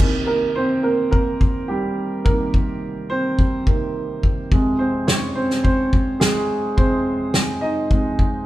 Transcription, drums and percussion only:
0.00 kick, crash
1.13 kick
1.41 kick
2.26 kick
2.54 kick
3.39 kick
3.67 kick
4.23 kick
4.52 kick
5.08 snare
5.51 snare
5.65 kick
5.93 kick
6.21 snare
6.78 kick
7.34 snare
7.91 kick
8.19 kick

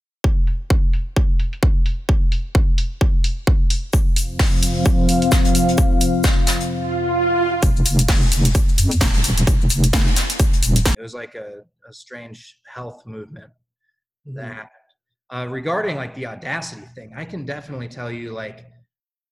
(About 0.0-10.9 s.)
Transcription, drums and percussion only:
0.24 kick
0.47 open hi-hat
0.70 kick
0.93 open hi-hat
1.16 kick
1.40 open hi-hat
1.53 open hi-hat
1.63 kick
1.86 open hi-hat
2.09 kick
2.32 open hi-hat
2.55 kick
2.78 open hi-hat
3.01 kick
3.24 open hi-hat
3.47 kick
3.70 open hi-hat
3.93 kick, shaker
4.16 open hi-hat, shaker
4.39 kick, snare, open hi-hat
4.63 open hi-hat, shaker
4.86 kick, shaker
5.09 open hi-hat, shaker
5.22 open hi-hat
5.32 kick, snare, shaker
5.45 closed hi-hat
5.55 open hi-hat, shaker
5.68 closed hi-hat
5.78 kick, shaker
6.01 open hi-hat, shaker
6.24 kick, snare, shaker
6.47 snare, open hi-hat, shaker
6.60 closed hi-hat
7.63 kick, closed hi-hat, shaker
7.77 shaker
7.86 open hi-hat, shaker
7.99 closed hi-hat, shaker
8.08 kick, snare, closed hi-hat, open hi-hat, shaker
8.23 shaker
8.32 open hi-hat, shaker
8.45 closed hi-hat, shaker
8.55 kick, closed hi-hat, shaker
8.69 shaker
8.78 open hi-hat, shaker
8.91 open hi-hat, shaker
9.01 kick, snare, closed hi-hat, shaker
9.14 closed hi-hat, shaker
9.24 open hi-hat, shaker
9.38 closed hi-hat, shaker
9.47 kick, closed hi-hat, shaker
9.61 shaker
9.70 open hi-hat, shaker
9.84 closed hi-hat, shaker
9.93 kick, snare, closed hi-hat, shaker
10.07 shaker
10.16 snare, open hi-hat, shaker
10.30 closed hi-hat, shaker
10.40 kick, closed hi-hat, shaker
10.53 closed hi-hat, shaker
10.63 open hi-hat, shaker
10.76 closed hi-hat, shaker
10.86 kick, snare, closed hi-hat, shaker

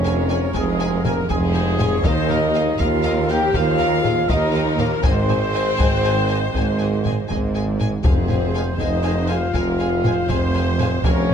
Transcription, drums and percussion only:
0.55 taiko
1.05 taiko low-mid
1.30 taiko
1.80 taiko low-mid
2.05 taiko
2.30 taiko low-mid
2.80 taiko
3.54 taiko
4.04 taiko low-mid
4.29 taiko
4.79 taiko low-mid
5.04 taiko
5.29 taiko low-mid
5.80 taiko
6.55 taiko
7.05 taiko low-mid
7.30 taiko
7.81 taiko low-mid
8.04 taiko
8.30 taiko low-mid
8.79 taiko
9.54 taiko
10.04 taiko low-mid
10.29 taiko
10.80 taiko low-mid
11.05 taiko
11.30 taiko low-mid

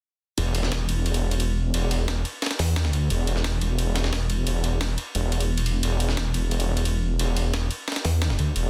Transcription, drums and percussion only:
0.38 ride
0.55 ride
0.63 snare
0.72 snare, ride
0.89 ride
1.06 ride
1.14 ride
1.31 ride
1.40 ride
1.74 ride
1.91 ride
2.08 snare, ride
2.25 ride
2.42 snare, ride
2.46 snare, ride
2.51 snare, ride
2.59 snare, open hi-hat
2.76 snare, ride
2.85 snare
2.93 ride
3.10 ride
3.27 ride
3.36 snare
3.44 snare, ride
3.61 ride
3.79 ride
3.96 snare, ride
4.04 snare
4.13 snare, ride
4.30 ride
4.47 ride
4.64 ride
4.81 snare, ride
4.98 ride
5.15 ride
5.32 ride
5.40 ride
5.58 ride
5.66 ride
5.83 ride
6.00 ride
6.09 snare
6.17 snare, ride
6.34 ride
6.51 ride
6.60 ride
6.77 ride
6.85 ride
7.19 ride
7.37 ride
7.54 snare, ride
7.71 ride
7.88 snare, ride
7.92 snare, ride
7.96 snare, ride
8.05 snare, open hi-hat
8.22 snare, ride
8.30 snare
8.39 ride
8.56 ride

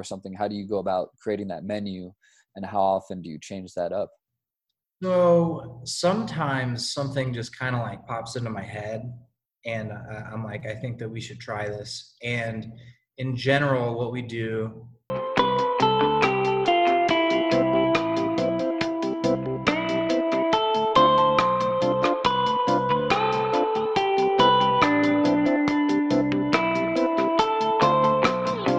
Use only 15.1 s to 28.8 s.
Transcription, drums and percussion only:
15.37 kick, closed hi-hat
15.59 closed hi-hat
15.80 closed hi-hat
16.23 kick, cross-stick, closed hi-hat
16.45 closed hi-hat
16.66 closed hi-hat
16.87 closed hi-hat
17.09 kick, closed hi-hat
17.30 closed hi-hat
17.51 closed hi-hat
17.95 kick, cross-stick, closed hi-hat
18.17 closed hi-hat
18.38 closed hi-hat
18.59 closed hi-hat
18.81 kick, closed hi-hat
19.02 closed hi-hat
19.24 closed hi-hat
19.67 kick, cross-stick, closed hi-hat
19.89 closed hi-hat
20.10 closed hi-hat
20.32 closed hi-hat
20.53 kick, closed hi-hat
20.74 closed hi-hat
20.95 closed hi-hat
21.18 closed hi-hat
21.38 kick, cross-stick, closed hi-hat
21.61 closed hi-hat
21.82 closed hi-hat
22.03 cross-stick, closed hi-hat
22.25 kick, closed hi-hat
22.46 closed hi-hat
22.68 closed hi-hat
23.10 kick, cross-stick, closed hi-hat
23.32 closed hi-hat
23.54 closed hi-hat
23.75 closed hi-hat
23.96 kick, closed hi-hat
24.18 closed hi-hat
24.39 closed hi-hat
24.61 closed hi-hat
24.82 kick, cross-stick, closed hi-hat
25.04 closed hi-hat
25.25 closed hi-hat
25.46 closed hi-hat
25.68 kick, closed hi-hat
25.89 closed hi-hat
26.11 closed hi-hat
26.32 kick
26.53 kick, cross-stick, closed hi-hat
26.75 closed hi-hat
26.96 closed hi-hat
27.18 closed hi-hat
27.39 kick, closed hi-hat
27.61 closed hi-hat
27.82 closed hi-hat
28.04 closed hi-hat
28.24 kick, cross-stick, closed hi-hat
28.47 closed hi-hat
28.68 closed hi-hat

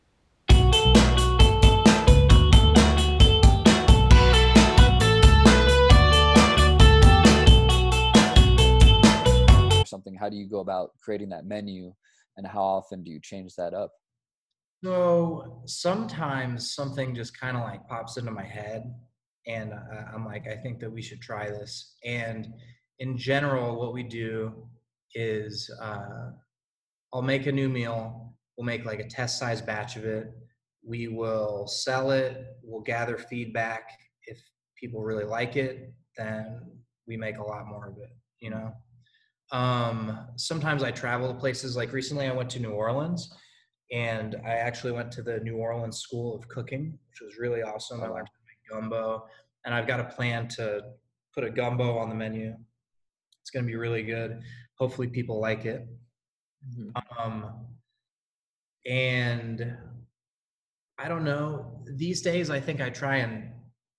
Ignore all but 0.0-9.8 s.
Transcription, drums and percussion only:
0.50 kick, closed hi-hat
0.73 closed hi-hat
0.95 snare, closed hi-hat
1.18 closed hi-hat
1.40 kick, closed hi-hat
1.62 kick, closed hi-hat
1.86 snare, closed hi-hat
2.08 kick, closed hi-hat
2.30 kick, closed hi-hat
2.53 kick, closed hi-hat
2.76 snare, closed hi-hat
2.98 closed hi-hat
3.20 kick, closed hi-hat
3.43 kick, closed hi-hat
3.66 snare, closed hi-hat
3.88 kick, closed hi-hat
4.11 kick, crash
4.33 closed hi-hat
4.55 snare, closed hi-hat
4.78 kick, closed hi-hat
5.00 closed hi-hat
5.23 kick, closed hi-hat
5.46 snare, closed hi-hat
5.69 closed hi-hat
5.90 kick, closed hi-hat
6.13 closed hi-hat
6.36 snare, closed hi-hat
6.58 closed hi-hat
6.80 kick, closed hi-hat
7.02 kick, closed hi-hat
7.25 snare, closed hi-hat
7.47 kick, closed hi-hat
7.70 closed hi-hat
7.92 closed hi-hat
8.15 snare, closed hi-hat
8.36 kick, closed hi-hat
8.58 closed hi-hat
8.80 kick, closed hi-hat
9.03 snare, closed hi-hat
9.26 closed hi-hat
9.48 kick, closed hi-hat
9.71 closed hi-hat

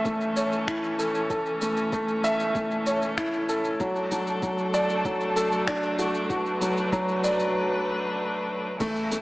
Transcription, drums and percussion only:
0.05 kick, shaker
0.21 shaker
0.36 shaker
0.52 shaker
0.68 finger snap, kick, shaker
0.84 shaker
0.99 shaker
1.15 shaker
1.30 kick, shaker
1.46 shaker
1.61 shaker
1.77 shaker
1.92 kick, shaker
2.08 shaker
2.24 shaker
2.40 shaker
2.55 kick, shaker
2.71 shaker
2.86 shaker
3.02 shaker
3.17 finger snap, kick, shaker
3.33 shaker
3.49 shaker
3.64 shaker
3.80 kick, shaker
3.96 shaker
4.11 shaker
4.27 shaker
4.42 kick, shaker
4.58 shaker
4.74 shaker
4.89 shaker
5.05 kick, shaker
5.21 shaker
5.36 shaker
5.52 shaker
5.67 finger snap, kick, shaker
5.83 shaker
5.99 shaker
6.14 shaker
6.30 kick, shaker
6.46 shaker
6.61 shaker
6.77 shaker
6.92 kick, shaker
7.08 shaker
7.24 shaker
7.39 shaker
8.80 kick, crash, shaker
8.96 shaker
9.12 shaker

